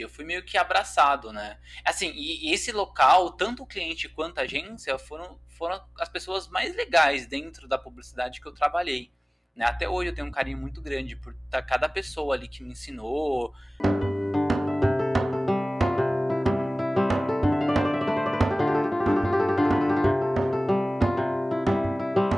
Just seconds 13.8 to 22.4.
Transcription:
Already playing: A3 G4 B4
13.84 G2, djembe slap, djembe tone
14.01 B4, djembe bass
14.17 djembe slap
14.34 D3
14.50 djembe slap, djembe tone
14.67 E5
14.82 C3, djembe slap, djembe bass
14.99 A4
15.15 djembe slap, djembe tone
15.33 A4
15.48 G3
15.81 F4, djembe slap, djembe bass
15.98 C3
16.30 E4
16.45 G3 E4, djembe slap, djembe tone
16.79 E4
16.96 G3 C4
17.10 djembe slap, djembe tone
17.29 A4
17.43 D3, djembe slap, djembe bass
17.52 E5
17.61 F5
17.69 D5
17.76 C5, djembe slap, djembe tone
17.85 D5
17.94 E5
18.01 D5
18.08 A3 B4
18.17 C5
18.26 D5
18.33 B4
18.41 A4, djembe slap, djembe tone, djembe bass
18.51 G4
18.59 D3 F4
18.68 G4
18.75 A4
18.84 G4
18.92 F4
19.00 G4
19.06 G2 A4, djembe slap, djembe tone
19.16 G4
19.23 F4, djembe bass
19.33 G4
19.40 A4
19.49 G4
19.57 D3 F4
19.65 A4
19.70 B4, djembe slap, djembe tone
19.81 A4
19.89 G4
19.96 F4
20.04 C3, djembe slap, djembe bass
20.21 A4
20.36 djembe slap, djembe tone
20.53 A4
20.69 G3
21.01 F4, djembe slap, djembe tone, djembe bass
21.17 C3
21.51 E4
21.66 G3 E4, djembe slap, djembe tone
21.84 djembe bass
21.99 E4
22.16 G3 C4
22.31 djembe slap, djembe tone

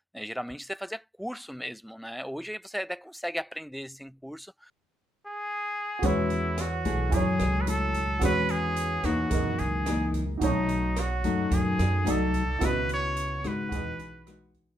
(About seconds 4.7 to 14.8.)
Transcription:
5.26 G#4
5.99 E2 E3 G#3 F#4 G#4, kick, closed hi-hat
6.03 C#4 E4 F#4 B4 C#5
6.30 closed hi-hat
6.58 F#4, cross-stick, closed hi-hat
6.85 B1 A3 E4 G#4, kick, closed hi-hat
7.10 F#2 F#3 E4 G#5, kick, closed hi-hat
7.14 G#4 C#5
7.39 C#2, cross-stick, closed hi-hat
7.61 B4
7.67 A3 E4 A4, closed hi-hat
7.94 kick, closed hi-hat
8.19 E2 E3 G#3 C#4 F#4 G#4 B4, kick, cross-stick, closed hi-hat
8.24 F#4 B4 C#5
8.49 G#4, closed hi-hat
8.76 closed hi-hat
9.03 E2 E3 A#3 D#4 F#4, kick, cross-stick, closed hi-hat
9.30 F#2 G#4 A#4, kick, closed hi-hat
9.34 D#5
9.58 C#2 G#4, closed hi-hat
9.86 E3 A#3 D#4, cross-stick, closed hi-hat
10.14 kick, closed hi-hat
10.38 B1 B2 D#4 F#4, kick, closed hi-hat
10.42 F#3 A3 D#4 C#5
10.69 closed hi-hat
10.96 F#4, cross-stick, closed hi-hat
11.24 F#2 F#3 A3 D#4, kick, closed hi-hat
11.51 F#2 G#4, kick, closed hi-hat
11.79 F#2, cross-stick, closed hi-hat
12.04 C2 F#3 A3 D#4 F#4 A4 D5, closed hi-hat
12.10 A4
12.34 kick, closed hi-hat
12.59 C#2 C#3 B3 E4 F#4 B4, kick, cross-stick, closed hi-hat
12.64 B4 D#5
12.89 closed hi-hat
12.94 C#5
13.17 closed hi-hat
13.44 G#1 G#3 D#4 F#4 B4, kick, cross-stick, closed hi-hat
13.69 E2 E3 F#4 G#4, kick, closed hi-hat
13.73 B4 D#5
13.99 B1, closed hi-hat
14.27 G#3 D#4 F#4, cross-stick, closed hi-hat
14.54 kick, closed hi-hat

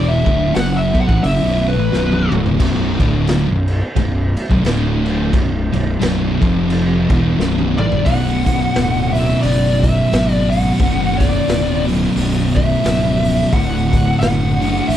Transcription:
Already playing: E1 E2 B2 E3
0.08 E5
0.25 D1 D2 A2 D3, kick
0.54 F#1 F#2 C#3 F#3 F#5, snare, open hi-hat
0.77 E5
0.94 B1 B2 F#3, kick
1.01 F#5
1.08 A1 A2 E3, kick
1.23 F#1 F#2 C#3 E5, open hi-hat
1.42 B0 B1 F#2 B2
1.68 B4
1.77 A1 A2 E3
1.91 B0 B1 F#2 B2, snare
2.12 high tom
2.31 D1 D2 A2 D3, mid tom
2.46 floor tom
2.59 B0 B1 F#2 B2, kick, crash
2.99 D1 D2 A2 D3, kick, crash
3.27 snare, crash
3.48 B0 B1 F#2
3.68 crash
3.96 B0 B1 F#2, kick, crash
4.37 crash
4.49 B0 B1 F#2, kick
4.64 D1 D2 A2 D3, snare, crash
5.06 crash
5.32 B0 B1 F#2, kick, crash
5.72 B0 B1 F#2, crash
6.00 B0 B1 F#2 B2, snare, crash
6.40 F1 F2 C3 F3, kick, crash
6.70 crash
7.09 E1 E2 B2 E3, kick, crash
7.37 B0 B1 F#2 B2, snare
7.58 high tom
7.77 A1 A2 E3 D5, mid tom
7.92 F#1 F#2 C#3, floor tom
8.05 B0 B1 F#2 F#5, kick, open hi-hat
8.09 B2
8.46 kick, open hi-hat
8.74 D1, snare, open hi-hat
9.13 F#2 B2 E5, open hi-hat
9.18 B1
9.41 F#1 D5, open hi-hat
9.80 E5, kick, open hi-hat
10.10 G#1 B1 F#2 B2, snare, open hi-hat
10.34 D5
10.50 F#5, open hi-hat
10.79 F#1 B1 F#2 B2, kick, open hi-hat
11.18 D5, kick, snare, open hi-hat
11.48 D1, snare, open hi-hat
11.88 B1 F#2 B2, open hi-hat
12.16 B0, open hi-hat
12.56 E5, kick, open hi-hat
12.83 C#1 B1 F#2 B2, snare, open hi-hat
13.24 open hi-hat
13.52 D1 D2 A2 D3 F#5, kick, open hi-hat
13.93 kick, open hi-hat
14.20 F#1 F#5, snare, open hi-hat
14.60 D2 A2 D3, open hi-hat
14.88 A1 E5, open hi-hat

